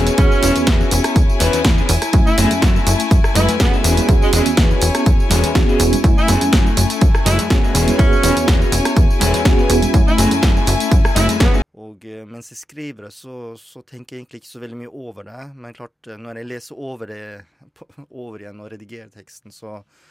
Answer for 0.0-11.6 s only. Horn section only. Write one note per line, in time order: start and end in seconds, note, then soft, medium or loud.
0.18 0.56 C#4 medium
2.27 2.38 E4 medium
3.36 3.48 E4 medium
3.60 3.73 B3 loud
4.22 4.29 G#3 medium
4.34 4.42 G#3 medium
6.17 6.28 E4 medium
7.26 7.39 E4 medium
7.99 8.36 C#4 loud
10.07 10.18 E4 medium
11.15 11.28 E4 medium
11.40 11.53 B3 loud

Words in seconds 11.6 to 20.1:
Og eh, mens jeg skriver det, så, så, tenker jeg egentlig ikke så veldig mye over det. Men klart, eh, når jeg leser over det over igjen og redigerer teksten, så,